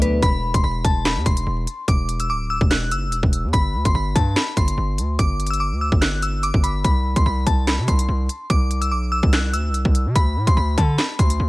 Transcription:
Already playing: D2 D3 F#3 A3 B3 D4 F#4 A4
0.02 F#3 B4, closed hi-hat
0.22 E1 B5, kick, closed hi-hat
0.54 E1 C6, kick, closed hi-hat
0.64 E1 B5
0.84 E1 A5, kick, closed hi-hat
1.05 B5, snare, clap, closed hi-hat
1.16 E2
1.26 E1 C6, kick, closed hi-hat
1.37 closed hi-hat
1.47 E1
1.67 closed hi-hat
1.88 E1 D6, kick, closed hi-hat
2.09 closed hi-hat
2.20 E6, closed hi-hat
2.29 D1 D6
2.50 E6
2.61 E1, kick
2.71 F#6, snare, clap, closed hi-hat
2.91 F#1 E6, closed hi-hat
3.07 E1
3.12 closed hi-hat
3.23 E1, kick
3.33 closed hi-hat
3.44 E2
3.53 G1 B5, kick, closed hi-hat
3.74 D2
3.85 G1 C6, kick, closed hi-hat
3.95 G1 B5
4.15 G2 A5, kick, closed hi-hat
4.36 B5, snare, clap, closed hi-hat
4.57 G1 C6, kick, closed hi-hat
4.68 closed hi-hat
4.78 G1
4.98 D2, closed hi-hat
5.19 G1 D6, kick, closed hi-hat
5.40 closed hi-hat
5.46 E6, closed hi-hat
5.53 closed hi-hat
5.60 D6
5.71 D2
5.81 E6
5.92 G1, kick
6.01 F#6, snare, clap, closed hi-hat
6.22 E6, closed hi-hat
6.43 D6, closed hi-hat
6.54 G1, kick
6.64 B5, closed hi-hat
6.84 C2 B5, kick, closed hi-hat
7.16 C2 C6, kick, closed hi-hat
7.26 C2 B5
7.46 C2 A5, kick, closed hi-hat
7.67 B5, snare, clap, closed hi-hat
7.78 C3
7.88 C2 C6, kick, closed hi-hat
7.99 closed hi-hat
8.09 C2
8.29 closed hi-hat
8.50 C2 D6, kick, closed hi-hat
8.71 closed hi-hat
8.81 E6, closed hi-hat
8.91 B1 D6
9.12 E6
9.23 C2, kick
9.33 F#6, snare, clap, closed hi-hat
9.53 D2 E6, closed hi-hat
9.69 C2
9.74 closed hi-hat
9.85 C2, kick
9.95 closed hi-hat
10.06 C3
10.16 D2 B5, kick, closed hi-hat
10.36 A2
10.47 D2 C6, kick, closed hi-hat
10.57 D2 B5
10.78 D3 A5, kick, closed hi-hat
10.98 B5, snare, clap, closed hi-hat
11.19 D2 C6, kick, closed hi-hat
11.30 closed hi-hat
11.40 D2

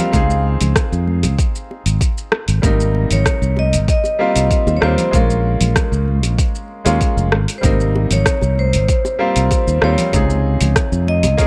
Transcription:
Already playing: G3 A#3 C4 F4 F5
0.12 C#2 C4 D#4 F4 G#4, kick, open hi-hat, high bongo, high conga, shaker
0.30 shaker
0.61 C#2, open hi-hat, high bongo, low conga, shaker
0.76 kick, cross-stick, open hi-hat, shaker
0.92 F2, shaker
1.08 high conga
1.23 C#2, open hi-hat, high bongo, shaker
1.38 kick, open hi-hat, shaker
1.55 shaker
1.71 high bongo
1.86 G#1, open hi-hat, shaker
2.01 kick, open hi-hat, shaker
2.18 shaker
2.32 cross-stick, high bongo
2.48 G#1, open hi-hat, shaker
2.62 G#1 C3 G3 A#3 D#4 A#4, kick, open hi-hat, high conga, shaker
2.80 shaker
2.95 high bongo
3.11 G#1 C#5, open hi-hat, low conga, shaker
3.26 kick, cross-stick, open hi-hat, shaker
3.42 C2, shaker
3.57 D#5, high bongo, high conga
3.73 G#1, open hi-hat, shaker
3.88 D#5, kick, open hi-hat, shaker
4.04 high bongo, shaker
4.19 G3 A#3 C4 F4
4.36 C2, open hi-hat, shaker
4.51 kick, open hi-hat, shaker
4.67 D#2, high bongo, shaker
4.77 C#5
4.81 D#2 G3 A#3 C4 F4 C5, cross-stick
4.98 open hi-hat, low conga, shaker
5.11 A#1 G#3 A#3 C#4 F4 A#4, kick, open hi-hat, high bongo, high conga, shaker
5.30 shaker
5.61 A#1, open hi-hat, low conga, shaker
5.76 kick, cross-stick, open hi-hat, high bongo, shaker
5.92 C#2, shaker
6.08 high conga
6.23 A#1, open hi-hat, high bongo, shaker
6.38 kick, open hi-hat, shaker
6.55 shaker
6.85 D#2 G#3 A#3 C#4 F4, open hi-hat, high bongo, shaker
7.01 kick, open hi-hat, shaker
7.17 F1, shaker
7.32 G#1, cross-stick, high bongo
7.48 open hi-hat, shaker
7.58 G3 C5
7.63 G#1 C3 A#3 D#4 A#4, kick, open hi-hat, high conga, shaker
7.80 shaker
7.95 high bongo
8.11 G#1 C#5, open hi-hat, low conga, shaker
8.26 kick, cross-stick, open hi-hat, shaker
8.42 C2, high bongo, shaker
8.58 C5, high conga
8.73 G#1, open hi-hat, shaker
8.88 kick, open hi-hat, shaker
9.05 high bongo, shaker
9.19 G3 A#3 C4 F4
9.36 C2, open hi-hat, shaker
9.51 kick, open hi-hat, high bongo, shaker
9.67 D#2, shaker
9.81 D#2 G3 A#3 C4 F4 C#5, cross-stick
9.98 open hi-hat, low conga, shaker
10.12 C#2 C3 D#4 F4 G#4, kick, open hi-hat, high bongo, high conga, shaker
10.30 shaker
10.61 C#2, open hi-hat, high bongo, low conga, shaker
10.76 kick, cross-stick, open hi-hat, shaker
10.92 F2, shaker
11.07 D#5, high conga
11.23 C#2, open hi-hat, high bongo, shaker
11.37 A#3 C#4 F4 G#4, kick, open hi-hat, shaker

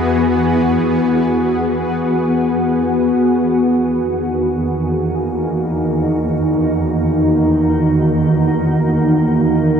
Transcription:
Already playing: E2 E3 B3 F#4 G#4
3.16 E2 D#3
3.69 D#4
3.76 A#3

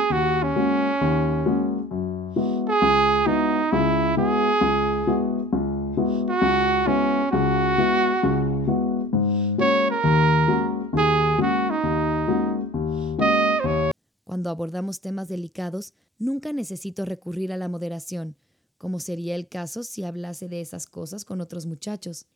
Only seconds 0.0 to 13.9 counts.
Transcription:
Already playing: G#4
0.10 D#2 F#4
0.43 C#4
0.56 G#3 A#3 C#4 F#4
1.01 D#2 D#3
1.46 G#3 A#3 C#4 F#4
1.91 F#2
2.36 G#3 B3 E4 F#4
2.68 G#4
2.82 C#2
3.26 G#3 B3 D#4 E4 F#4
3.72 C#2 C#3 E4
4.17 G#3 B3 E4 F#4 G#4
4.61 C#2
5.07 G#3 B3 E4 F#4
5.53 C#2
5.97 G#3 B3 E4 F#4
6.29 F#4
6.42 C#2
6.87 G#3 B3 C#4 E4 F#4
7.31 C#2 C#3 F#4
7.78 G#3 B3 E4 F#4
8.23 C#2 C#3
8.67 G#3 B3 E4 F#4
9.13 G#2
9.58 G#3 A#3 C#4 F#4 C#5
9.90 A#4
10.04 D#2 D#3
10.48 G#3 A#3 C#4 F#4
10.93 D#2 D#3
10.98 G#4
11.38 G#3 A#3 C#4 F#4
11.70 D#4
11.83 D#2
12.28 G#3 A#3 C#4 F#4
12.74 D#2
13.18 G#3 A#3 C#4 F#4 D#5
13.60 D#2 C5
13.66 C#5

